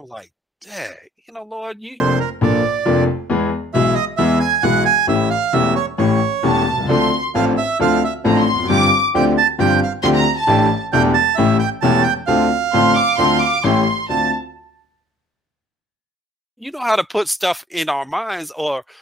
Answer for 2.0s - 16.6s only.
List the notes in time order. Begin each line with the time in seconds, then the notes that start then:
Already playing: F1 F2 F3 A#3 D4 A4 C5
2.20 A#4
2.41 A#1 A#2 F3 A#3 D4 A4 D5
2.85 F1 F2 F3 A#3 D4 A4
3.30 E2 E3 G#3 B3 G#4
3.74 B1 B2 E3 G#3 B3 G#4 E5
3.94 D#5
4.17 E2 E3 G#3 B3 G#4 E5
4.40 G#5
4.63 B1 B2 E3 G#3 B3 G#4 F#5
4.85 G#5
5.07 A1 A2 E3 A3 C#4 G4 E5
5.30 F5
5.53 E1 E2 E3 A3 C#4 G4 E5
5.76 C#5
5.98 A1 A2 E3 A3 C#4 G4 C#5
6.43 E1 E2 E3 A3 C#4 G4 A5
6.73 B1
6.79 C2
6.84 C#2
6.89 D2 D3 F3 C4 D4 F4 A4 C6
7.34 A1 A2 F3 C4 D4 F4 A4 F5
7.57 E5
7.79 D2 D3 F3 C4 D4 F4 A4 F5
8.04 E5
8.24 A1 A2 F3 C4 D4 F4 A4 A#5
8.37 C6
8.53 E2
8.59 F2
8.64 F#2
8.69 G1 G2 F3 C4 D4 F4 G4 D6
9.14 D2 D3 F3 C4 D4 F4 G4 G5
9.38 A5
9.58 G1 G2 F3 C4 D4 F4 G4 G5
9.83 F5
10.03 D2 D3 F3 C4 D4 F4 G4 C6
10.14 A#5
10.37 A5
10.47 A1 A2 E3 A3 D4 G4
10.92 E1 E2 E3 A3 D4 G4 G5
11.14 A5
11.35 A1 A2 E3 A3 C#4 G4 E5
11.59 G5
11.81 E1 E2 E3 A3 C#4 G4 A5
12.03 G5
12.27 D2 D3 A3 C4 D4 F4 F5
12.73 A1 A2 D3 A3 C4 D4 F4 C6
12.95 D6
13.18 D2 D3 A3 C4 D4 F4 C6
13.41 D6
13.63 A1 A2 E3 A3 C#4 G4 C6
14.08 D2 C4 D4 F4 A5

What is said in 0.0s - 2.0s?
was like, dang, you know, Lord, you,